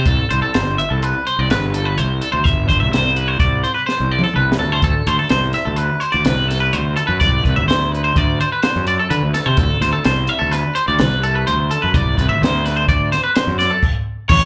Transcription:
0.06 C2 A4, kick, closed hi-hat
0.30 C2 C5, closed hi-hat
0.42 A4
0.54 G1 C5, snare, closed hi-hat
0.78 E5, closed hi-hat
0.90 C2 A4
1.02 B4, closed hi-hat
1.27 C5, closed hi-hat
1.39 C2 D5
1.50 G1 B4, snare, closed hi-hat
1.74 A4, closed hi-hat
1.85 B4
1.98 C2 C5, closed hi-hat
2.21 A4, closed hi-hat
2.32 D2 C5
2.44 G1 E5, kick, closed hi-hat
2.69 G1 C5, kick, closed hi-hat
2.80 C2 E5
2.92 C2 C5, snare, closed hi-hat
3.16 B4, closed hi-hat
3.28 C5
3.40 C2 D5, kick, closed hi-hat
3.64 C5, closed hi-hat
3.74 B4
3.86 C5, snare
4.00 C2
4.11 D5
4.19 mid tom
4.24 A4
4.34 C2 B4, mid tom
4.52 snare
4.59 D2 A4
4.72 C5
4.82 D2 A4, kick, closed hi-hat
5.07 D2 C5, closed hi-hat
5.19 A4
5.29 C2 C5, snare, closed hi-hat
5.53 E5, snare, closed hi-hat
5.65 D2 A4
5.76 B4, closed hi-hat
6.00 C5, closed hi-hat
6.12 D2 D5
6.24 C2 B4, snare, closed hi-hat
6.48 A4, snare, closed hi-hat
6.60 B4
6.73 D2 C5, closed hi-hat
6.96 A4, closed hi-hat
7.07 F#2 B4
7.20 C2 D5, kick, closed hi-hat
7.44 C2 B4, kick, closed hi-hat
7.56 D2 E5
7.68 D2 C5, snare, closed hi-hat
7.92 B4, closed hi-hat
8.04 C5
8.16 D2 D5, kick, closed hi-hat
8.41 C5, closed hi-hat
8.52 B4
8.62 C5, snare, closed hi-hat
8.76 F#2
8.87 D5, closed hi-hat
8.99 A4
9.10 D3 B4, closed hi-hat
9.23 D2
9.34 A4, snare, closed hi-hat
9.46 C3 C5
9.57 D2 A4, kick, closed hi-hat
9.81 D2 C5, snare, closed hi-hat
9.93 A4
10.04 C2 C5, snare, closed hi-hat
10.27 E5, closed hi-hat
10.39 D2 A4
10.51 B4, snare, closed hi-hat
10.75 C5, closed hi-hat
10.88 D2 D5
10.99 C2 B4, snare, closed hi-hat
11.23 A4, closed hi-hat
11.35 B4
11.47 D2 C5, closed hi-hat
11.71 A4, closed hi-hat
11.82 F#2 B4
11.94 C2 D5, kick, closed hi-hat
12.17 C2 B4, kick, closed hi-hat
12.29 D2 E5
12.42 D2 C5, snare, closed hi-hat
12.65 B4, snare, closed hi-hat
12.76 C5
12.88 D2 D5, kick, closed hi-hat
13.12 C5, snare, closed hi-hat
13.24 B4
13.36 C5, snare, closed hi-hat
13.47 F#2
13.59 D5, snare, closed hi-hat
13.70 A4
13.83 kick, crash
14.29 A1 C#5, kick, crash

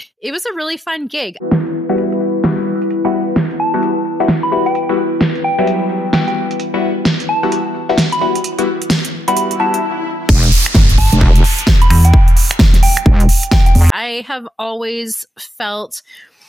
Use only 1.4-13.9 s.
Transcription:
Already playing: E4 B4
1.51 snare, closed hi-hat
1.66 closed hi-hat
1.89 G3 B3 E4 F#4
1.98 closed hi-hat
2.12 closed hi-hat
2.44 G3 B3 E4 F#4, snare, closed hi-hat
2.59 closed hi-hat
2.82 closed hi-hat
2.90 closed hi-hat
3.05 G3 B3 E4 F#4
3.36 snare, closed hi-hat
3.51 closed hi-hat
3.60 A5
3.74 G3 B3 E4 F#4
3.83 closed hi-hat
4.20 G3 B3 E4 F#4
4.28 snare, closed hi-hat
4.43 B5, closed hi-hat
4.52 G3 B3 E4 F#4 B5
4.66 G5, closed hi-hat
4.75 closed hi-hat
4.89 G3 B3 E4 F#4
5.21 snare, closed hi-hat
5.35 closed hi-hat
5.44 G5
5.58 F#3 G3 B3 E4
5.67 closed hi-hat
6.13 G3 B3 E4 F#4 G5, snare, closed hi-hat
6.28 G5, closed hi-hat
6.51 closed hi-hat
6.60 closed hi-hat
6.74 G3 B3 E4 F#4
7.05 snare, closed hi-hat
7.20 closed hi-hat
7.29 A5
7.43 G3 B3 E4 F#4
7.52 closed hi-hat
7.89 G3 B3 E4 F#4
7.98 snare, closed hi-hat
8.12 B5, closed hi-hat
8.21 G3 B3 E4 F#4 B5
8.35 closed hi-hat
8.44 closed hi-hat
8.59 G3 B3 E4 F#4, closed hi-hat
8.82 closed hi-hat
8.90 snare, closed hi-hat
9.05 closed hi-hat
9.28 G3 B3 E4 F#4 B5, closed hi-hat
9.37 closed hi-hat, swell
9.51 closed hi-hat
9.60 G3 B3 E4 F#4 A5
9.74 closed hi-hat
10.29 E1, kick, crash, downlifter
10.43 closed hi-hat
10.52 open hi-hat
10.66 finger snap, closed hi-hat
10.74 G1, kick, snare
10.89 closed hi-hat
10.98 A5, kick, open hi-hat
11.12 E1, closed hi-hat
11.21 kick
11.35 closed hi-hat
11.44 open hi-hat
11.59 closed hi-hat
11.67 kick, snare
11.82 B5, closed hi-hat
11.90 E2 B5, finger snap, open hi-hat
12.05 G5, closed hi-hat
12.14 kick
12.28 closed hi-hat
12.37 open hi-hat
12.51 finger snap, closed hi-hat
12.59 kick, snare
12.73 snare, closed hi-hat
12.83 G5, open hi-hat
12.97 finger snap, closed hi-hat
13.06 E1, kick
13.20 closed hi-hat
13.29 open hi-hat
13.43 closed hi-hat
13.51 G5, kick, snare
13.66 G5, closed hi-hat
13.75 E2, open hi-hat

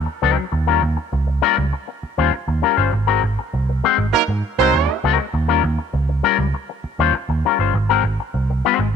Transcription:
0.06 muted clean electric guitar stroke
0.22 C#2 F#3 C4 D#4 A#4
0.37 muted clean electric guitar stroke
0.52 D#2, muted clean electric guitar stroke
0.67 G3 C#4 F4 A#4
0.82 D#2, muted clean electric guitar stroke
0.97 muted clean electric guitar stroke
1.12 C#2, muted clean electric guitar stroke
1.27 muted clean electric guitar stroke
1.42 G3 C#4 F4 A#4
1.57 C#2, muted clean electric guitar stroke
1.73 muted clean electric guitar stroke
1.88 muted clean electric guitar stroke
2.03 muted picked electric bass stroke
2.18 D#2 G3 C#4 F4 C5
2.33 muted picked electric bass stroke, muted clean electric guitar stroke
2.48 D#2, muted clean electric guitar stroke
2.62 G3 C#4 F4 A#4
2.77 G1 G3 C#4 F4 C5
2.93 G#1, muted clean electric guitar stroke
3.07 G#3 C4 F#4 A#4
3.23 G#1, muted clean electric guitar stroke
3.39 muted clean electric guitar stroke
3.53 C2, muted clean electric guitar stroke
3.69 muted clean electric guitar stroke
3.84 G#3 C4 F#4 C5
3.98 G#1, muted clean electric guitar stroke
4.13 F#3 A#3 D#4 A#4, muted picked electric bass stroke, muted clean electric guitar stroke
4.28 G#2, muted clean electric guitar stroke
4.58 C2 F#3 G#3 C4 D#4 F#4 A#4 C5
4.73 D#2, muted clean electric guitar stroke
4.89 muted clean electric guitar stroke
5.04 C#2 G#3 C4 F#4 A#4
5.19 muted clean electric guitar stroke
5.34 D#2, muted clean electric guitar stroke
5.48 G3 C#4 F4 A#4
5.63 D#2, muted clean electric guitar stroke
5.78 muted clean electric guitar stroke
5.93 C#2, muted clean electric guitar stroke
6.09 muted clean electric guitar stroke
6.23 G3 C#4 F4 A#4
6.39 C#2, muted clean electric guitar stroke
6.54 muted clean electric guitar stroke
6.69 muted clean electric guitar stroke
6.84 muted picked electric bass stroke
6.99 D#2 G3 C#4 F4 C5
7.14 muted picked electric bass stroke, muted clean electric guitar stroke
7.29 D#2, muted clean electric guitar stroke
7.45 G3 C#4 F4 A#4
7.59 G1 G3 C#4 F4 C5
7.74 G#1, muted clean electric guitar stroke
7.89 G#3 C4 F#4 A#4
8.04 G#1, muted clean electric guitar stroke
8.20 muted clean electric guitar stroke
8.34 C2, muted clean electric guitar stroke
8.50 muted clean electric guitar stroke
8.65 G#3 C4 F#4 C5
8.79 G#1, muted clean electric guitar stroke

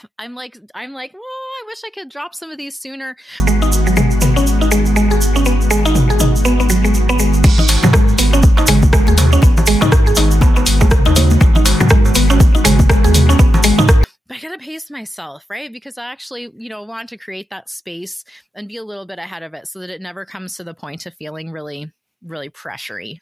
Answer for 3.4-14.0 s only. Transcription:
Already playing: G#1 D#3 G#3 B3 F#4
3.47 G#3, shaker
3.62 D#4, shaker
3.72 shaker
3.87 F#3, shaker
3.96 G#3, mid tom, shaker
4.11 shaker
4.21 B3, mid tom, shaker
4.36 C#4, shaker
4.47 shaker
4.61 D#4, shaker
4.71 G#3, shaker
4.86 shaker
4.96 G#3, shaker
5.11 G#4, shaker
5.21 shaker
5.36 C#4, shaker
5.45 B3, shaker
5.61 shaker
5.71 G#3, shaker
5.85 D#4, shaker
5.95 mid tom, shaker
6.10 G#4, shaker
6.20 D#4, mid tom, shaker
6.36 shaker
6.45 B3, shaker
6.60 B3, shaker
6.69 F#3, shaker
6.84 G#3, shaker
6.94 shaker
7.09 B3, shaker
7.19 G#3, shaker
7.33 shaker
7.44 G#1 D#3 G#3 B3 F#4, kick, crash, muted conga, low conga, shaker
7.58 D#4, low conga, shaker
7.68 open hi-hat, darbuka tek, shaker
7.83 G#2 F#3, mid tom, muted conga, darbuka ka, low conga, shaker
7.93 G#3, kick, cross-stick, darbuka tek, shaker
8.08 shaker
8.18 G#1 B3, open hi-hat, muted conga, shaker
8.33 C#4, darbuka tek, shaker
8.43 kick, high conga, shaker
8.57 D#4, muted conga, darbuka tek, shaker
8.67 G#1 G#3, open hi-hat, darbuka dum, shaker
8.82 kick, high conga, shaker
8.93 G#3, kick, cross-stick, darbuka tek, shaker
9.07 D#2 G#4, muted conga, high conga, shaker
9.18 open hi-hat, mid tom, darbuka tek, shaker
9.32 C#4, shaker
9.42 G#1 B3, kick, muted conga, shaker
9.57 darbuka tek, low conga, shaker
9.66 G#3, open hi-hat, shaker
9.81 G#2 D#4, mid tom, darbuka ka, muted conga, darbuka tek, low conga, shaker
9.92 kick, cross-stick, shaker
10.07 G#4, shaker
10.15 G#1 D#4, open hi-hat, muted conga, darbuka tek, shaker
10.31 shaker
10.41 B3, kick, high conga, darbuka tek, shaker
10.56 B3, darbuka ka, muted conga, shaker
10.66 G#1, open hi-hat, shaker
10.81 G#3, kick, darbuka tek, high conga, shaker
10.91 kick, cross-stick, mid tom, darbuka dum, shaker
11.05 D#2 D#4, muted conga, darbuka tek, shaker
11.16 D#4, open hi-hat, darbuka ka, high conga, darbuka dum, shaker
11.30 high conga, shaker
11.41 G#1 G#3, kick, muted conga, darbuka tek, low conga, shaker
11.55 D#4, low conga, shaker
11.65 open hi-hat, darbuka tek, shaker
11.80 G#2 F#3, mid tom, muted conga, darbuka ka, low conga, shaker
11.89 G#3, kick, cross-stick, shaker
12.05 darbuka tek, shaker
12.15 G#1 B3, open hi-hat, muted conga, shaker
12.30 C#4, darbuka tek, shaker
12.40 kick, high conga, shaker
12.55 D#4, muted conga, shaker
12.64 G#1 G#3, open hi-hat, darbuka tek, darbuka dum, shaker
12.79 kick, high conga, shaker
12.89 G#3, kick, cross-stick, darbuka tek, shaker
13.04 D#2 G#4, muted conga, high conga, shaker
13.14 open hi-hat, mid tom, shaker
13.29 C#4, darbuka tek, shaker
13.39 G#1 B3, kick, muted conga, shaker
13.54 darbuka tek, low conga, shaker
13.63 G#3, open hi-hat, shaker
13.78 G#2 D#4, mid tom, muted conga, darbuka ka, low conga, shaker
13.88 kick, cross-stick, darbuka tek, shaker

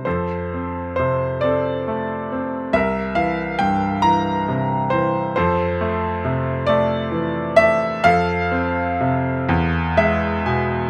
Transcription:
0.05 F2 A4 C5
0.54 C4
0.96 C3 C5
1.41 C4 A4 D5
1.88 A3
2.32 C4
2.73 C2 A#4 E5
3.15 E3 F5
3.59 G2 G5
4.02 E3 A#5
4.48 C3
4.90 E3 C5
5.36 F2 A4 C5
5.81 A3
6.25 C3
6.67 A3 D5
7.11 E3
7.56 A3 E5
8.04 F2 A4 F5
8.51 C4
9.01 C3
9.49 E2
9.97 G#3 E5
10.46 B2 G#5

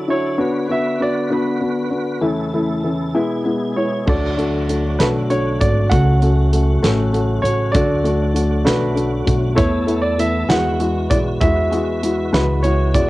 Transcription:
Already playing: D3 F#3 E4 A4
0.08 D4 E4 F#4 C#5
0.38 B3 D4 F#4 B4
0.69 B3 D4 F#4 E5
1.00 B3 D4 F#4 D5
1.30 B3 D4 F#4 B4
1.61 B3 D4 F#4
1.90 B3 D4 F#4
2.21 E2 C#3 E3 A3 C#4 E4 A4
2.53 E3 A3 C#4 E4
2.83 E3 A3 C#4 E4
3.14 B2 G#3 B3 E4 G#4
3.45 G#3 B3 E4
3.76 G#3 B3 E4 C#5
4.06 D2 D3 F#3 A3 D4 F#4 D5, kick, crash
4.37 A3 D4 F#4, closed hi-hat
4.69 A3 D4 F#4, closed hi-hat
4.99 B1 A3 D4 F#4 B4, snare, closed hi-hat
5.29 A3 D4 F#4 C#5, closed hi-hat
5.61 G#1 A3 D4 F#4 D5, kick, closed hi-hat
5.90 C#2 C#3 A3 C#4 F#4 F#5, kick, closed hi-hat
6.22 A3 C#4 F#4, closed hi-hat
6.53 A3 C#4 F#4, closed hi-hat
6.83 A1 A3 C#4 F#4, snare, closed hi-hat
7.13 A3 C#4 F#4, closed hi-hat
7.42 A1 A3 C#4 F#4 C#5, closed hi-hat
7.72 D2 D3 A3 D4 F#4 D5, kick, closed hi-hat
8.04 A3 D4 F#4, closed hi-hat
8.34 A3 D4 F#4, closed hi-hat
8.64 B1 A3 D4 F#4 B4, snare, closed hi-hat
8.95 A3 D4 F#4, closed hi-hat
9.26 B1 A3 D4 F#4, kick, closed hi-hat
9.55 E2 E3 A3 B3 E4 A4 C#5, kick, closed hi-hat
9.87 A3 B3 E4, closed hi-hat
10.02 D5
10.18 A3 B3 E4 E5, closed hi-hat
10.48 E2 G#3 E4 F#4 F#5, snare, closed hi-hat
10.80 G#3 E4 F#4, closed hi-hat
11.10 B1 G#3 E4 F#4 D5, kick, closed hi-hat
11.41 E2 G#3 E4 F#4 E5, kick, closed hi-hat
11.72 G#3 E4 F#4, closed hi-hat
12.03 G#3 E4 F#4, closed hi-hat
12.33 C#2 G#3 E4 F#4 B4, snare, closed hi-hat
12.63 G#3 E4 F#4 C#5, closed hi-hat
12.94 E1 G#3 E4 F#4 D5, kick, closed hi-hat

